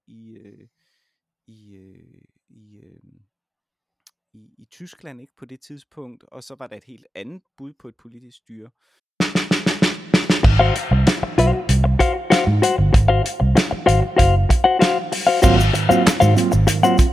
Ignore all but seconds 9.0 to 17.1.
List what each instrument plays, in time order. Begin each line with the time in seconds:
9.20 snare
9.35 snare
9.51 snare
9.66 snare
9.82 snare
10.14 snare
10.30 snare
10.43 fingered electric bass G#1, muted clean electric guitar stroke, kick, crash
10.59 clean electric guitar F#4 C5 F5
10.76 muted clean electric guitar stroke, closed hi-hat
10.91 fingered electric bass C2, muted clean electric guitar stroke
11.07 muted clean electric guitar stroke, snare, closed hi-hat
11.23 muted fingered electric bass stroke, muted clean electric guitar stroke
11.38 fingered electric bass B1, clean electric guitar F#4 C5 F5, closed hi-hat
11.53 muted clean electric guitar stroke
11.69 fingered electric bass C2, closed hi-hat
11.84 muted clean electric guitar stroke
11.99 clean electric guitar F#4 C5 F5, kick, closed hi-hat
12.15 muted clean electric guitar stroke
12.30 clean electric guitar F#4 C5 F5, snare, closed hi-hat
12.47 fingered electric bass G#2, muted clean electric guitar stroke
12.62 clean electric guitar F#4 C5 F#5, closed hi-hat
12.78 fingered electric bass G1, muted clean electric guitar stroke
12.93 fingered electric bass G#1, muted clean electric guitar stroke, kick, closed hi-hat
13.08 clean electric guitar F#4 C5 F5
13.24 muted clean electric guitar stroke, closed hi-hat
13.40 fingered electric bass C2, muted clean electric guitar stroke
13.55 muted clean electric guitar stroke, snare, closed hi-hat
13.71 muted clean electric guitar stroke, muted fingered electric bass stroke
13.86 fingered electric bass G#1, clean electric guitar F#4 C5 F5, closed hi-hat
14.02 muted clean electric guitar stroke
14.17 fingered electric bass F#1, clean electric guitar F#4 C5 F5, kick, closed hi-hat
14.49 muted clean electric guitar stroke, kick, closed hi-hat
14.64 clean electric guitar F#4 C5 F#5
14.79 clean electric guitar F#4 C5 F5, snare, closed hi-hat
15.12 muted clean electric guitar stroke, open hi-hat
15.27 clean electric guitar F#4 C5 F5
15.42 fingered electric bass G#1, tine electric piano F#3 A#3 C4 F4, clean electric guitar F#4 C5 F5, kick, crash, shaker
15.57 muted clean electric guitar stroke, shaker
15.73 tine electric piano G#2 D#3, muted clean electric guitar stroke, closed hi-hat, shaker
15.89 tine electric piano F#3 A#3 C4 F4, clean electric guitar F#4 C5 F5, muted fingered electric bass stroke, shaker
16.05 tine electric piano C4 F4, muted clean electric guitar stroke, muted fingered electric bass stroke, snare, clap, closed hi-hat, shaker
16.20 tine electric piano G#2 D#3, fingered electric bass G#2, clean electric guitar F#4 C5 F5, shaker
16.36 tine electric piano F#3 A#3 C4 F4, muted clean electric guitar stroke, closed hi-hat, shaker
16.52 fingered electric bass G#1, muted clean electric guitar stroke, shaker
16.67 tine electric piano G#2 D#3, muted clean electric guitar stroke, closed hi-hat, shaker
16.83 tine electric piano F#3 A#3 C4 F4, clean electric guitar F#4 C5 F#5, shaker
16.98 tine electric piano C4 F4, muted fingered electric bass stroke, muted clean electric guitar stroke, kick, closed hi-hat, shaker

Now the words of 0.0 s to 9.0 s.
i, øh, i, øh, i, øh, i, i Tyskland ikke på det tidspunkt, og så var der et helt andet bud på et politisk styre